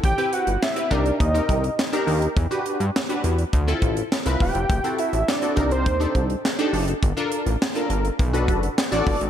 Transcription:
<<
  \new Staff \with { instrumentName = "Analog synth lead" } { \time 4/4 \key c \lydian \tempo 4 = 103 g''8 fis''8 e''8 d''8 ees''4. r8 | r2. r8 g''8~ | g''8 e''8 d''8. c''4 r4 r16 | r1 | }
  \new Staff \with { instrumentName = "Analog polysynth" } { \time 4/4 \key c \lydian r16 <c' e' g' b'>8 r8 <c' e' g' b'>16 <d' ees' g' bes'>8 r16 <c' ees' g' bes'>8 r8 <d' ees' g' bes'>8 r16 | r16 <d' fis' g' b'>8 r8 <d' fis' g' b'>8 r8 <c' e' f' a'>8 r8 <c' e' f' b'>8 r16 | r16 <c' e' fis' a'>8 r8 <c' e' fis' a'>16 <d' ees' g' bes'>8 r16 <d' ees' g' a'>8 r8 <d' ees' g' a'>8 r16 | r16 <d' f' a' bes'>8 r8 <d' f' a' bes'>8 r8 <d' fis' a' b'>8 r8 <d' fis' a' d''>8 r16 | }
  \new Staff \with { instrumentName = "Analog synth bass" } { \clef bass \time 4/4 \key c \lydian a,,16 r8 g,,16 r8 c,8 ees,8 c,8 r8 ees,8 | e,16 r8 g,16 r8 e,8 d,8 a,,8 r16 c,16 e,,16 f,,16 | fis,,16 r8 a,,16 r8 c,8 ees,8 c,8 r8 fis,,8 | g,,16 r8 a,,16 r8 g,,8 b,,8 fis,,8 r16 a,,16 g,,16 gis,,16 | }
  \new DrumStaff \with { instrumentName = "Drums" } \drummode { \time 4/4 <hh bd>16 hh16 hh16 hh16 <hc sn>16 hh16 <hh bd>16 hh16 <hh bd>16 hh16 <hh bd>16 hh16 <hc sn>16 hh16 hho16 hh16 | <hh bd>16 hh16 hh16 hh16 <hc sn>16 hh16 hh16 hh16 <hh bd>16 hh16 <hh bd>16 hh16 <hc sn>16 hh16 <hho bd>16 hh16 | <hh bd>16 hh16 hh16 hh16 <hc sn>16 hh16 <hh bd>16 hh16 <hh bd>16 hh16 <hh bd>16 hh16 <hc sn>16 hh16 hho16 hh16 | <hh bd>16 hh16 hh16 hh16 <hc sn>16 hh16 hh16 hh16 <hh bd>16 hh16 <hh bd>16 hh16 <hc sn>16 hh16 <hho bd>16 hh16 | }
>>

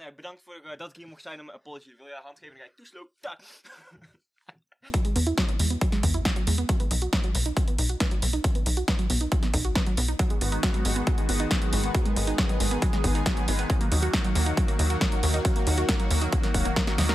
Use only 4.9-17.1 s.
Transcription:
<<
  \new Staff \with { instrumentName = "Synth arpeggio sound" } { \time 4/4 \key gis \minor \tempo 4 = 137 fis16 gis16 b16 e'16 r16 fis16 gis16 b16 fis16 gis16 b16 e'16 fis'16 fis16 gis16 b16 | fis16 b16 dis'16 fis'16 b'16 fis16 b16 dis'16 fis16 b16 dis'16 fis'16 b'16 fis16 b16 dis'16 | fis16 b16 dis'16 fis'16 b'16 fis16 b16 dis'16 fis16 b16 dis'16 fis'16 b'16 fis16 b16 dis'16 | fis16 gis16 b16 dis'16 fis'16 fis16 gis16 b16 fis16 gis16 b16 dis'16 fis'16 fis16 gis16 b16 |
fis16 gis16 b16 dis'16 fis'16 fis16 gis16 b16 fis16 gis16 b16 dis'16 fis'16 fis16 gis16 b16 | fis16 ais16 dis'16 fis'16 ais'16 fis16 ais16 dis'16 fis16 ais16 dis'16 fis'16 ais'16 fis16 ais16 dis'16 | fis16 ais16 dis'16 fis'16 ais'16 fis16 ais16 dis'16 fis16 ais16 fis''16 ais16 ais'16 fis16 dis''16 ais'16 | }
  \new Staff \with { instrumentName = "Analog synth bass" } { \clef bass \time 4/4 \key gis \minor r8 e,8 r8 e,8 r8 e,8 r8 e,8 | r8 b,,8 r8 b,,8 r8 b,,8 r8 b,,8 | r8 b,,8 r8 b,,8 r8 b,,8 r8 b,,8 | r8 gis,,8 r8 gis,,8 r8 gis,,8 r8 gis,,8 |
r8 gis,,8 r8 gis,,8 r8 gis,,8 r8 gis,,8 | r8 dis,8 r8 dis,8 r8 dis,8 r8 dis,8 | r8 dis,8 r8 dis,8 r8 dis,,8 r8 dis,8 | }
  \new DrumStaff \with { instrumentName = "Drums" } \drummode { \time 4/4 <hh bd>16 hh16 hho16 hh16 <hh bd sn>16 hh16 hho16 hh16 <hh bd>16 <hh sn>16 <hho bd>16 hh16 <hh bd sn>16 hh16 hho16 hh16 | <hh bd>16 hh16 hho16 hh16 <hh bd sn>16 hh16 hho16 hh16 <hh bd>16 hh16 hho16 hh16 <hh bd sn>16 hh16 hho16 hh16 | <hh bd>16 hh16 hho16 hh16 <hh bd sn>16 hh16 hho16 hh16 <hh bd>16 <hh sn>16 <hho bd>16 hh16 <hh bd sn>16 hh16 hho16 hh16 | <hh bd>16 hh16 hho16 hh16 <hh bd sn>16 hh16 hho16 hh16 <hh bd>16 hh16 hho16 hh16 <hh bd sn>16 hh16 hho16 hh16 |
<hh bd>16 hh16 hho16 hh16 <hh bd sn>16 hh16 hho16 hh16 <hh bd>16 <hh sn>16 <hho bd>16 hh16 <hh bd sn>16 hh16 hho16 hh16 | <hh bd>16 hh16 hho16 hh16 <hh bd sn>16 hh16 hho16 hh16 <hh bd>16 hh16 hho16 hh16 <hh bd sn>16 hh16 hho16 hh16 | <hh bd>16 hh16 hho16 hh16 <hh bd sn>16 hh16 hho16 hh16 <hh bd>16 <hh sn>16 <hho bd>16 hh16 <hh bd sn>16 <hh sn>16 <hho sn>16 <hh sn>16 | }
>>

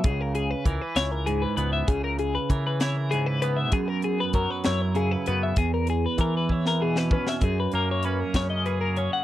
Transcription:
<<
  \new Staff \with { instrumentName = "Clean electric guitar" } { \time 6/8 \key fis \mixolydian \tempo 4. = 65 gis'16 ais'16 gis'16 b'16 ais'16 b'16 cis''16 ais'16 gis'16 b'16 b'16 e''16 | gis'16 ais'16 gis'16 b'16 ais'16 b'16 cis''16 ais'16 gis'16 b'16 b'16 e''16 | gis'16 ais'16 gis'16 b'16 ais'16 b'16 cis''16 ais'16 gis'16 b'16 b'16 e''16 | gis'16 ais'16 gis'16 b'16 ais'16 b'16 cis''16 ais'16 gis'16 b'16 b'16 e''16 |
gis'16 b'16 ais'16 cis''16 b'16 ais'16 cis''16 dis''16 b'16 ais'16 cis''16 fis''16 | }
  \new Staff \with { instrumentName = "Clean electric guitar" } { \clef bass \time 6/8 \key fis \mixolydian << { r4. e'4 b8 | r4. e'4 b8 | r4. e'4 b8 | r4. e'4 cis'8 |
r8 ais8 cis'4 gis'8 cis'8 | } \\ { cis4 e4 gis,4 | cis4 e4 gis,4 | fis,4 fis4 cis4 | e,4 e4 b,4 |
fis,4. cis4. | } >> }
  \new Staff \with { instrumentName = "Picked electric bass" } { \clef bass \time 6/8 \key fis \mixolydian cis,4 cis,16 r16 cis,4 cis,8 | cis,4 cis2 | fis,4 fis,16 r16 fis,4 fis,8 | e,4 e2 |
fis,8 fis,4 fis,4. | }
  \new DrumStaff \with { instrumentName = "Drums" } \drummode { \time 6/8 <hh bd>8 hh8 <hh bd>8 <hh sn>8 hh8 hh8 | <hh bd>8 hh8 <hh bd>8 <hh sn>8 hh8 hh8 | <hh bd>8 hh8 <hh bd>8 <hh sn>8 hh8 hh8 | <hh bd>8 hh8 <hh bd>8 bd16 sn8 sn16 bd16 sn16 |
<hh bd>8 hh8 hh8 <hh bd sn>8 hh8 hh8 | }
>>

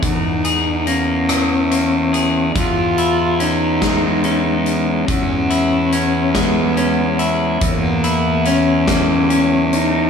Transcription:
<<
  \new Staff \with { instrumentName = "Cello" } { \time 6/8 \key cis \dorian \tempo 4. = 47 dis'4 cis'2 | eis'4 dis'2 | cis'4. b4 r8 | ais4 cis'8 cis'4 dis'8 | }
  \new Staff \with { instrumentName = "Clean electric guitar" } { \time 6/8 \key cis \dorian <e, e gis'>8 gis'8 ais8 e8 ais8 gis'8 | e,8 e'8 cis'8 gis8 cis'4 | e,8 e'8 cis'8 gis8 cis'8 e'8 | e,8 e'8 cis'8 ais8 cis'4 | }
  \new Staff \with { instrumentName = "Fingered electric bass" } { \clef bass \time 6/8 \key cis \dorian e,2. | e,2. | e,2. | e,2. | }
  \new DrumStaff \with { instrumentName = "Drums" } \drummode { \time 6/8 <hh bd>8 hh8 hh8 <hh ss>8 hh8 hh8 | <hh bd>8 hh8 hh8 <hh bd sn>8 hh8 hh8 | <hh bd>8 hh8 hh8 <hh bd sn>8 hh8 hh8 | <hh bd>8 hh8 hh8 <hh bd sn>8 hh8 hh8 | }
>>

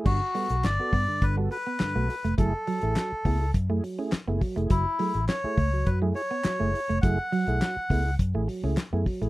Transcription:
<<
  \new Staff \with { instrumentName = "Melodica" } { \time 4/4 \key fis \minor \tempo 4 = 103 fis'4 d''4 b'8 b'4. | a'2 r2 | e'4 cis''4 b'8 cis''4. | fis''2 r2 | }
  \new Staff \with { instrumentName = "Tonewheel organ" } { \time 4/4 \key fis \minor <g, d>16 r16 <b fis' a'>16 <fis' a'>16 r16 <b fis' a'>16 r16 <g, d>16 <g, d>16 <b fis' a'>16 <fis' a'>16 r16 <g, d>16 <b fis' a'>16 <fis' a'>16 r16 | <a e' gis'>16 r16 fis16 <a e' gis'>16 fis16 r16 <a e' gis'>16 <e' gis'>16 r16 <a e' gis'>16 fis16 <a e' gis'>16 r16 <a e' gis'>16 fis16 <a e' gis'>16 | fis16 r16 <a e' gis'>16 <e' gis'>16 r16 <a e' gis'>16 r16 fis16 fis16 <a e' gis'>16 <e' gis'>16 r16 fis16 <a e' gis'>16 <e' gis'>16 r16 | <a e' gis'>16 r16 fis16 <a e' gis'>16 fis16 r16 <a e' gis'>16 <e' gis'>16 r16 <a e' gis'>16 fis16 <a e' gis'>16 r16 <a e' gis'>16 fis16 <a e' gis'>16 | }
  \new Staff \with { instrumentName = "Clean electric guitar" } { \time 4/4 \key fis \minor g16 r16 g16 r8. b16 r8 g16 r16 b16 r16 a16 r16 a16 | fis16 r16 fis16 r8. b16 r8 a16 r16 cis'16 r16 b16 r16 a16 | fis16 r16 fis16 r8. a16 r8 fis16 r16 b16 r16 a16 r16 a16 | fis16 r16 fis16 r8. b16 r8 a16 r16 cis'16 r16 b16 r16 a16 | }
  \new Staff \with { instrumentName = "Fingered electric bass" } { \clef bass \time 4/4 \key fis \minor g,,16 r8 b,,16 g,,16 r16 g,16 r16 g,,8 r8. b,,16 r16 eis,,16 | fis,,16 r8 a,,16 r8 cis,8 fis,8 r8. fis,,16 r16 eis,,16 | fis,,16 r8 a,,16 r8 cis,8 fis,8 r8. fis,,16 r16 eis,,16 | fis,,16 r8 b,,16 r8 cis,8 fis,16 a,,16 r16 cis,16 r16 fis,16 r16 ais,,16 | }
  \new DrumStaff \with { instrumentName = "Drums" } \drummode { \time 4/4 <cymc bd>8 hho16 hh16 <hc hh sn>8 <hho bd>8 <hh bd>8 hho8 <hc hh sn>8 hho16 hh16 | <hh bd>8 hho16 hh16 <hc hh sn>8 <hho bd>8 <hh bd>8 hho8 <hc hh sn>8 <hho bd>16 hh16 | <hh bd>8 hho16 hh16 <hc hh sn>8 <hho bd>8 <hh bd>8 hho8 <hc hh sn>8 hho16 hh16 | <hh bd>8 hho16 hh16 <hc hh sn>8 <hho bd>8 <hh bd>8 hho8 <hc hh sn>8 <hho bd>16 hh16 | }
>>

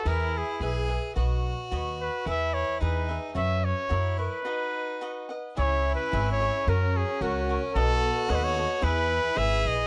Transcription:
<<
  \new Staff \with { instrumentName = "Cavaquinho" } { \time 2/4 \key b \major \tempo 4 = 110 <e' gis' b' e''>4 <e' gis' b' e''>8 <gis' b' e''>8 | <fis' b' cis'' dis''>4 <fis' b' cis'' dis''>4 | <e' gis' b' e''>4 <e' gis' b' e''>8 <gis' b' e''>8 | <fis' b' cis'' e''>4 <fis' ais' cis'' e''>8 <ais' cis'' e''>8 |
<fis' b' dis'' fis''>4 <fis' b' dis'' fis''>8 <b' dis'' fis''>8 | <e' gis' cis'' e''>4 <e' gis' cis'' e''>8 <gis' cis'' e''>8 | <fis' ais' cis'' fis''>4 <fis' ais' cis'' fis''>8 <ais' cis'' fis''>8 | <fis' a' b' dis''>4 <fis' a' b' dis''>8 <a' b' dis''>8 |
<e' gis' b' e''>4 <e' gis' b' e''>4 | }
  \new Staff \with { instrumentName = "Trumpet" } { \time 2/4 \key b \major ais'8 gis'8 gis'8. r16 | r4. b'8 | e''8 cis''8 b'8. r16 | e''8 cis''4 b'8~ |
b'4. r8 | \tuplet 3/2 { cis''4 b'8~ b'8 cis''4 } | ais'8 gis'8 fis'8. r16 | a'4 cis''32 b'32 cis''8. |
b'4 e''8 dis''8 | }
  \new Staff \with { instrumentName = "Violin section" } { \time 2/4 \key b \major << { r2 | r2 | r2 | r2 |
r2 | <gis' e''>2 | <fis' ais'>2 | <a' dis''>2 |
<gis' b'>2 | } \\ { r2 | r2 | r2 | r2 |
r2 | cis'2~ | cis'2 | b2 |
e'2 | } >> }
  \new Staff \with { instrumentName = "Violin" } { \time 2/4 \key b \major e'4 gis'4 | fis'2 | e'4 dis'4 | cis'4 e'4 |
dis'4. r8 | e'2 | cis'2 | fis'2 |
e'4 gis'4 | }
  \new Staff \with { instrumentName = "Upright bass" } { \clef bass \time 2/4 \key b \major e,4 b,,4 | b,,4 dis,4 | e,4 e,4 | fis,4 fis,4 |
r2 | cis,4 gis,,4 | fis,4 cis,4 | b,,4 dis,4 |
e,4 gis,,8 ais,,8 | }
>>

